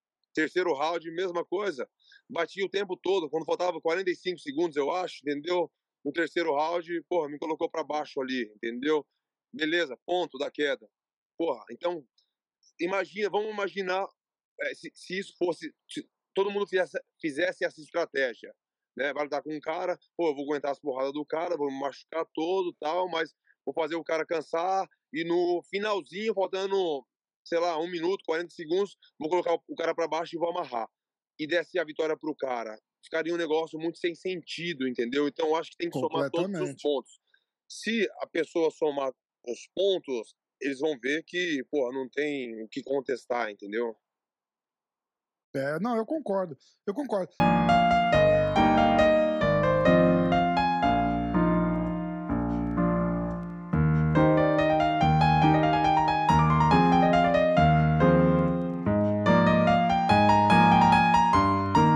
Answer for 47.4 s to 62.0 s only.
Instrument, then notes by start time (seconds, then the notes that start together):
grand piano
Already playing: G#1 F3 A#3 D4 F5 G#5
47.69 F5
47.91 F5
48.12 G1 D#5
48.56 G3 A#3 D#4 G5
48.77 F5
48.99 D#5
49.41 G#1 D5
49.63 C5
49.85 F3 C4 F4 D#5
50.32 F5
50.57 G#5
50.82 A#1 F5
51.34 F3 D#4 F4
52.29 A#1
52.77 F3 D4 F4
53.73 D#2
54.15 D#3 D#4 G4 C5
54.37 D5
54.58 D#5
54.70 G5
54.80 F5
55.01 D#2 G5
55.21 G#5
55.42 D#3 D#4 G4 G5
55.54 D#5
55.63 F5
55.73 G#5
55.84 G5
55.97 A#5
56.08 G#5
56.29 D#2 A#5
56.39 D6
56.50 C6
56.60 A#5
56.71 F3 C4 G#4 G#5
56.92 G5
57.02 D#5
57.13 F5
57.24 D5
57.34 D#5
57.57 D#2 F5
58.00 F3 C4 G#4 C5
58.86 G#2
59.26 F3 A#3 A#4 D5
59.46 D#5
59.67 F5
59.90 G5
60.09 G#2 G#5
60.29 A#5
60.50 F3 A#3 A#4 G#5
60.71 G5
60.81 A#5
60.92 G#5
61.14 A#5
61.33 G2 C6
61.75 D#3 A#3 A#4 A#5